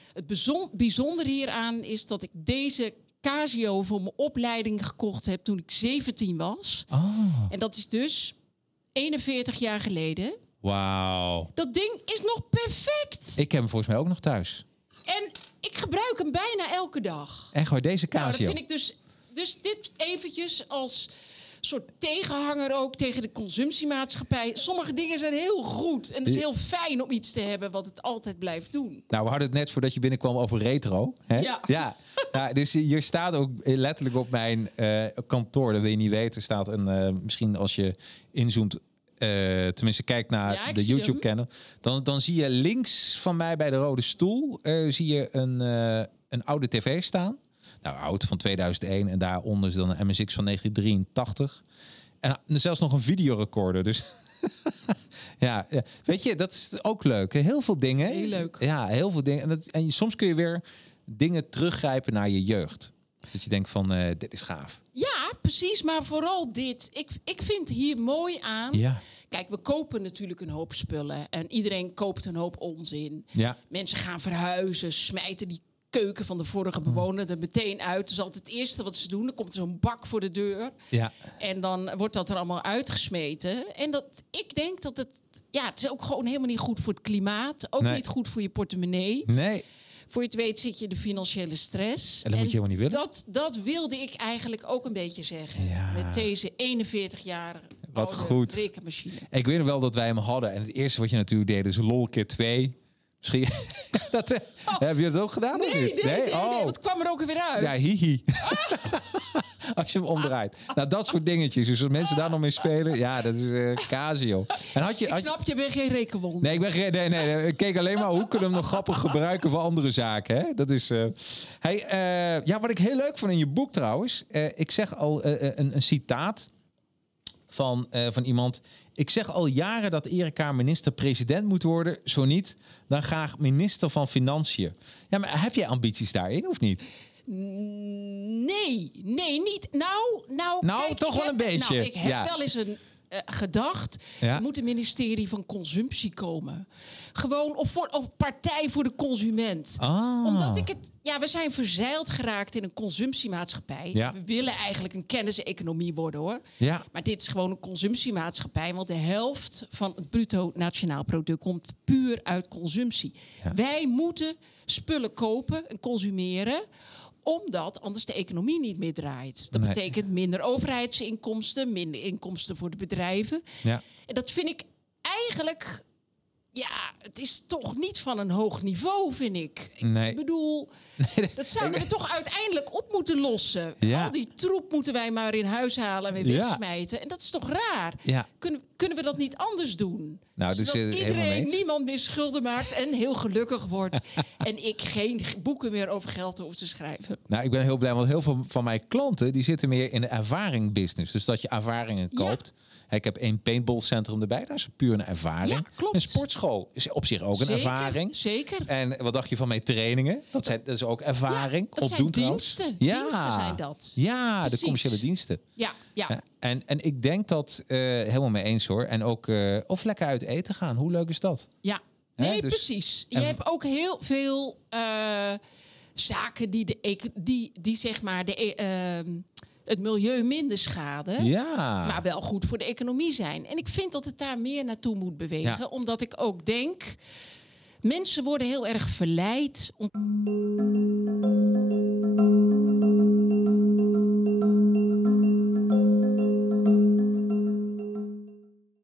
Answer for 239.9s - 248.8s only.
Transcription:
<<
  \new Staff \with { instrumentName = "Kalimba" } { \time 7/8 \key gis \major \tempo 4 = 94 gis8 gis'8 bis16 gis'8 bis16 bis'8 bis16 gis'8 gis16 | gis'8 cis'8 gis'16 gis8 gis'16 r8 gis'16 gis8 gis'16 | r8 gis'8 bis16 gis'8 bis16 bis'8 bis16 gis'8 gis16 | gis'8 bis8 gis'16 gis8 gis'16 r8 gis'16 gis8 gis'16 | }
  \new Staff \with { instrumentName = "Kalimba" } { \clef bass \time 7/8 \key gis \major r4 gis4 gis4. | gis4 gis4 gis4. | gis4 gis4 gis4. | gis4 gis4 gis4. | }
>>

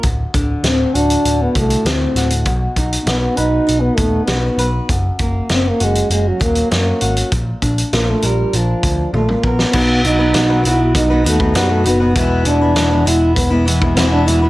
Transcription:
<<
  \new Staff \with { instrumentName = "French horn" } { \time 4/4 \key b \phrygian \tempo 4 = 99 r4 c'8 d'8. b16 a8 c'8. r16 | r4 b8 dis'8. b16 a8 b8. r16 | r4 c'16 ais16 gis8 gis16 fis16 ais8 ais8. r16 | r4 bes16 a16 g8 f4 a16 bes16 b8~ |
b8 dis'4 e'8 dis'8 a8 g16 a16 b8~ | b8 d'4 e'8 b8 r8 c'16 d'16 e'8 | }
  \new Staff \with { instrumentName = "Steel-string acoustic guitar" } { \time 4/4 \key b \phrygian d,8 d8 a8 fis'8 d8 a,8 a8 fis'8 | b,8 dis'8 fis'8 b'8 dis'8 b8 fis'8 b'8 | fis,8 ais8 cis'8 fis'8 ais8 fis8 cis'8 fis'8 | bes,8 d'8 f'8 bes'8 d'4 f'8 bes'8 |
<b, fis b dis' fis' b'>8 <b dis' fis' b'>16 <b dis' fis' b'>16 <b, fis b dis' fis' b'>16 <b fis' b'>16 <b fis' b'>8. <b dis' fis' b'>16 <b dis' fis' b'>16 <b dis' fis' b'>16 <b, fis b dis' fis' b'>8 <b dis' fis' b'>16 <b dis' fis' b'>16 | <e, b, e gis b e'>8 <e gis b e'>16 <e gis b e'>16 <e, b, e gis b e'>16 <e gis b e'>16 <e gis b e'>8. <e gis b e'>16 <e gis b e'>16 <e gis b e'>16 <e, b, e gis b e'>8 <e gis b e'>16 <e gis b e'>16 | }
  \new Staff \with { instrumentName = "Picked electric bass" } { \clef bass \time 4/4 \key b \phrygian d,,8 d,,8 d,,8 d,,8 d,,8 c,8 d,8 d,,8 | b,,8 b,,8 b,,8 b,,8 b,,8 dis,,8 b,,8 b,,8 | fis,,8 fis,,8 fis,,8 fis,,8 fis,,8 ees,,8 fis,8 gis,,8 | bes,,8 bes,,8 bes,,8 bes,,8 bes,,8 d,8 bes,,8 bes,,8 |
b,,8 b,,8 b,,8 b,,8 b,,8 dis,8 fis,8 fis,,8 | e,,8 e,,8 e,,8 e,,8 e,,4 e,,8 e,,8 | }
  \new DrumStaff \with { instrumentName = "Drums" } \drummode { \time 4/4 <hh bd>8 <hh bd>8 <hh sn>8 hh16 hh16 hh8 <hh bd>16 hh16 <hh sn>8 <hh sn>16 hh16 | <hh bd>8 <hh bd>16 hh16 <hh sn>8 hh8 hh8 <hh bd>8 <hh sn>8 hh8 | <hh bd>8 <hh bd>8 <hh sn>8 hh16 hh16 hh8 <hh bd>16 hh16 <hh sn>8 hh16 hh16 | <hh bd>8 <hh bd>16 hh16 <hh sn>8 hh8 hh8 <hh bd>8 tommh16 toml16 bd16 sn16 |
<cymc bd>8 hh8 <hh sn>8 hh8 <hh bd>8 hh16 bd16 <hh sn>8 hh8 | <hh bd>8 hh8 <hh sn>8 hh8 <hh bd>8 hh16 bd16 <hh sn>8 hh8 | }
>>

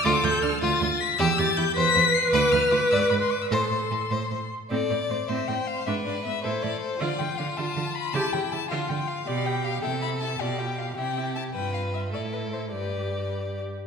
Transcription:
<<
  \new Staff \with { instrumentName = "Violin" } { \time 6/8 \key a \minor \tempo 4. = 105 d'''8 g'''8 f'''8 a'''4 b'''8 | e'''8 a'''8 g'''8 b'''4 c''''8 | d'''8 f'''8 d'''8 e'''16 d'''16 b''16 c'''16 d'''16 e'''16 | c'''2~ c'''8 r8 |
a'8 d''8 c''8 e''8 g''8 f''8 | e''8 d''8 e''8 c''8 d''8 c''8 | d''8 g''8 f''8 a''4 b''8 | a''8 g''8 a''8 f''8 g''8 f''8 |
\key g \mixolydian d''8 g''8 f''8 g''8 b''8 a''8 | d''8 g''8 f''8 g''4 a''8 | g''8 f''8 e''8 d''8 b'8 c''8 | b'4. r4. | }
  \new Staff \with { instrumentName = "Violin" } { \time 6/8 \key a \minor f'8 f'8 d'8 f'8 f'8 r8 | g'8 g'8 e'8 c''8 c''8 r8 | b'8 b'8 f'8 d''8 d''8 r8 | c''8 c''8 a'8 c''8 c''8 r8 |
d''4. c''4. | b'4. a'4. | f'2. | e'4. f'4. |
\key g \mixolydian g'4. a'4. | g'4. g'4. | b'4. a'4. | d''2~ d''16 r8. | }
  \new Staff \with { instrumentName = "Viola" } { \time 6/8 \key a \minor a'4. f'4. | g'4. b'4.~ | b'2. | a'2~ a'16 r8. |
c'8 c'8 a8 c'8 c'8 r8 | d'8 d'8 b8 e'8 e'8 r8 | f'8 f'8 d'8 f'8 f'8 r8 | g'8 g'8 e'8 f'8 f'8 r8 |
\key g \mixolydian g'8 g'8 g'8 e'8 e'8 e'8 | f'8 f'8 f'8 e'8 e'8 e'8 | f'4. e'4. | g'2~ g'8 r8 | }
  \new Staff \with { instrumentName = "Cello" } { \clef bass \time 6/8 \key a \minor d,8 d,8 d,8 d,8 d,8 r8 | e,8 e,8 e,8 e,8 e,8 r8 | d,8 d,8 d,8 gis,8 gis,8 r8 | a,8 a,8 a,8 a,8 a,8 r8 |
a,8 a,8 a,8 a,8 a,8 r8 | gis,8 gis,8 gis,8 a,8 a,8 r8 | d8 d8 d8 d8 d8 r8 | cis8 cis8 cis8 d8 d8 r8 |
\key g \mixolydian b,4. c4. | b,4. c4. | g,4. a,4. | g,2~ g,8 r8 | }
>>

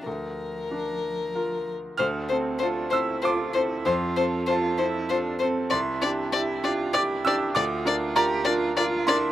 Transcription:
<<
  \new Staff \with { instrumentName = "Violin" } { \time 3/4 \key d \minor \tempo 4 = 97 bes'2~ bes'8 r8 | c''8 c''8 c''8 c''8 c''8 c''8 | c''8 c''8 c''8 c''8 c''8 c''8 | d''8 d''8 d''8 d''8 d''8 d''8 |
d''8 d''8 d''8 d''8 d''8 d''8 | }
  \new Staff \with { instrumentName = "Grand piano" } { \time 3/4 \key d \minor << { r2. | f'''4. e'''8 d'''4 | c'''4 a''4. r8 | c'''2 d'''8 e'''8 |
d'''4 bes''4. c'''8 | } \\ { d,4 d'4 <f' bes'>4 | d,8 <c' a'>8 <f' a'>8 <c' a'>8 <f' a'>8 <c' a'>8 | f,8 <c' a'>8 <f' a'>8 <c' a'>8 <f' a'>8 <c' a'>8 | c,8 <d' g'>8 <e' g'>8 <d' g'>8 <e' g'>8 <d' g'>8 |
d,8 <d' bes'>8 <f' bes'>8 <d' bes'>8 <f' bes'>8 <d' bes'>8 | } >> }
  \new Staff \with { instrumentName = "Cello" } { \time 3/4 \key d \minor f2~ f8 r8 | d'8 c'8 d'8 e'8 f'8 e'8 | f'4 f'8 e'8 d'8 c'8 | e'4 e'8 f'8 e'4 |
f'4 g'8 f'8 f'8 e'8 | }
>>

